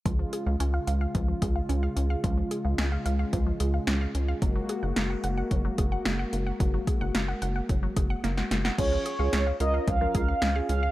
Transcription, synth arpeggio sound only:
\new Staff \with { instrumentName = "Synth arpeggio sound" } { \time 4/4 \key des \major \tempo 4 = 110 f16 f16 aes'16 f''16 des'16 f''16 f''16 f''16 f16 f16 aes'16 f''16 des'16 f''16 des'16 f''16 | f16 f16 aes'16 f''16 des'16 f''16 f''16 f''16 f16 f16 aes'16 f''16 des'16 f''16 des'16 f''16 | ges16 ges16 aes'16 ges''16 bes16 ges''16 ges''16 ges''16 ges16 ges16 aes'16 ges''16 bes16 ges''16 bes16 ges''16 | ges16 ges16 aes'16 ges''16 bes16 ges''16 ges''16 ges''16 ges16 ges16 aes'16 ges''16 bes16 ges''16 bes16 ges''16 |
f16 f16 aes'16 f''16 des'16 f''16 f''16 f''16 f16 f16 aes'16 f''16 des'16 f''16 des'16 f''16 | }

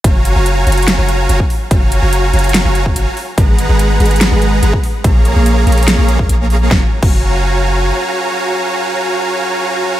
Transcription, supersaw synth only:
\new Staff \with { instrumentName = "Supersaw synth" } { \time 4/4 \key fis \major \tempo 4 = 144 <fis' cis'' eis'' gis'' ais''>8. <fis' cis'' eis'' gis'' ais''>8. <fis' cis'' eis'' gis'' ais''>8. <fis' cis'' eis'' gis'' ais''>8. <fis' cis'' eis'' gis'' ais''>16 r8. | <fis' cis'' eis'' gis'' ais''>8. <fis' cis'' eis'' gis'' ais''>8. <fis' cis'' eis'' gis'' ais''>8. <fis' cis'' eis'' gis'' ais''>8. <fis' cis'' eis'' gis'' ais''>16 r8. | <gis gis' b' fis'' ais''>8. <gis gis' b' fis'' ais''>8. <gis gis' b' fis'' ais''>8. <gis gis' b' fis'' ais''>8. <gis gis' b' fis'' ais''>16 r8. | <ais gis' cis'' eis'' ais''>8. <ais gis' cis'' eis'' ais''>8. <ais gis' cis'' eis'' ais''>8. <ais gis' cis'' eis'' ais''>8. <ais gis' cis'' eis'' ais''>4 |
<fis' cis'' eis'' gis'' ais''>16 r8 <fis' cis'' eis'' gis'' ais''>2.~ <fis' cis'' eis'' gis'' ais''>16~ | <fis' cis'' eis'' gis'' ais''>1 | }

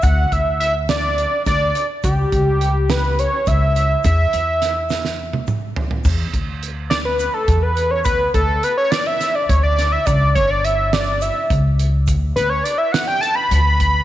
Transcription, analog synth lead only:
\new Staff \with { instrumentName = "Analog synth lead" } { \time 7/8 \key b \minor \tempo 4 = 105 fis''8 e''8 e''8 d''4 d''8. r16 | g'4. b'8 cis''8 e''4 | e''2~ e''8 r4 | r4. d''16 b'8 a'8 b'8 cis''16 |
b'8 a'8 b'16 cis''16 d''16 e''8 d''16 cis''16 d''8 e''16 | d''8 cis''16 d''16 e''8 d''8 e''8 r4 | r8 b'16 cis''16 d''16 e''16 fis''16 g''16 a''16 b''4~ b''16 | }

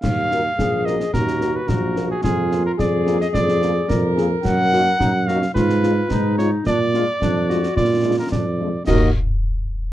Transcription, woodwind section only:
\new Staff \with { instrumentName = "Woodwind section" } { \time 2/4 \key ees \minor \tempo 4 = 109 r4 aes'4 | ges'4 ges'4 | f'4 aes'4~ | aes'4 bes'4~ |
bes'4 ees'8 ges'8 | f'4 ees'4 | d'8 f'8 d'8 ges'8 | f'4 d'8 r8 |
<ges' bes'>8 r4. | }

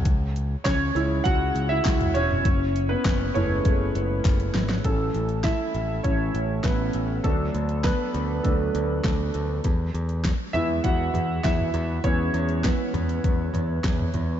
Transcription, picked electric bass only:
\new Staff \with { instrumentName = "Picked electric bass" } { \clef bass \time 4/4 \key a \major \tempo 4 = 100 cis,4 cis,8 cis,8 cis,8 cis,8 cis,8 e,,8 | fis,,4 fis,,8 fis,,8 fis,,8 fis,,8 fis,,8 gis,,8 | a,,8 a,,8. r16 a,,8 a,,8 a,,8 a,,8 a,,8 | d,8 d,8. r16 d,8 d,8 d,8 d,8 d,8 |
e,8 e,8. r16 e,8 e,8 e,8 e,8 e,8 | e,8 e,8. r16 e,8 e,8 e,8 e,8 e,8 | }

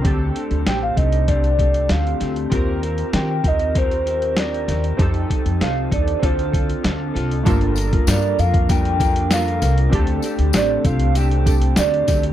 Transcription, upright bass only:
\new Staff \with { instrumentName = "Upright bass" } { \clef bass \time 4/4 \key g \minor \tempo 4 = 97 d,8 r16 d,16 a,,8 c,4. d,8 d,8 | ees,4 ees8 ees,2 ees,8 | f,8 r16 f,16 c,8 ees,8 d,4 d,8 c,8 | g,,4 g,8 f,2 c,8 |
d,8 r16 d,16 a,,8 c,4. d,8 d,8 | }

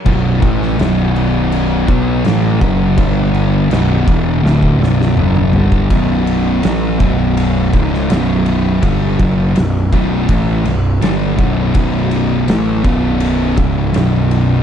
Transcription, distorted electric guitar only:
\new Staff \with { instrumentName = "Distorted electric guitar" } { \clef bass \time 4/4 \key b \minor \tempo 4 = 82 <b,, fis, b,>8 <a, e a>8 <b,, fis, b,>4. <b, fis b>8 <a, e a>8 <fis, cis fis>8 | <g, d g>4 <b,, fis, b,>8 <e, b, e>8 <d, a, d>8 <b,, fis, b,>8 <fis, cis fis>8 <g, d g>8 | <b,, fis, b,>4 <a, e a>8 <b,, fis, b,>4 <cis, gis, cis>8 <b,, fis, b,>4 | <g, d g>8 <fis, cis fis>8 <b,, fis,>8 <b,, fis, b,>8 <a, e a>8 <b,, fis,>8 <g, d g>8 <b,, fis, b,>8 |
<b,, fis, b,>4 <a, e a>8 <b,, fis, b,>4 <cis, gis, cis>8 <b,, fis, b,>4 | }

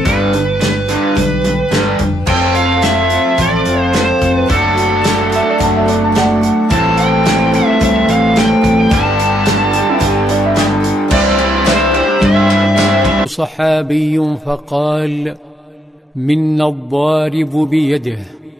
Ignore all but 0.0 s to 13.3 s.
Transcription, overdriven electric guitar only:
\new Staff \with { instrumentName = "Overdriven electric guitar" } { \clef bass \time 4/4 \key c \major \tempo 4 = 109 <g, d g>8 <g, d>8 <g, d>8 <g, d g>8 <g, d>8 <g, d>8 <g, d g>8 <g, d>8 | <f c' f' a'>1 | <fis a d' a'>1 | <a, e c' e' a'>1 |
<g, d g b d' g'>1 | <c e g c' e'>8 <e g c' e'>8 <c e g c' e'>8 <e g c' e'>8. <g c' e'>16 <e g c' e'>8 <c e g c' e'>8 <e g c' e'>16 <g c' e'>16 | }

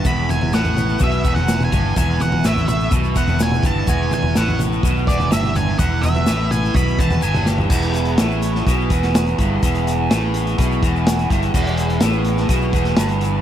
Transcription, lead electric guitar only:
\new Staff \with { instrumentName = "Lead electric guitar" } { \time 4/4 \key e \major \tempo 4 = 125 b''8 gis''8 fis''4 \tuplet 3/2 { e''4 fis''8~ fis''8 gis''4 } | gis''8 fis''8 e''8 e''8 r8 fis''8 gis''8 a''8 | gis''8 gis''8 fis''8 r4 d''8 e''8 gis''8 | fis''8 e''4 gis''8 b''8 a''8 gis''8 r8 |
r1 | r1 | r1 | }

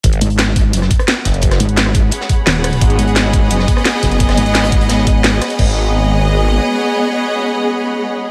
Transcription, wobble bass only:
\new Staff \with { instrumentName = "Wobble bass" } { \clef bass \time 4/4 \key gis \minor \tempo 4 = 173 r8 gis,,4. fis,,8 r4. | r8 gis,,4. r4 dis,,4 | r8 gis,,4. fis,,8 r4. | r8 gis,,4. gis,,4. r8 |
r1 | r1 | }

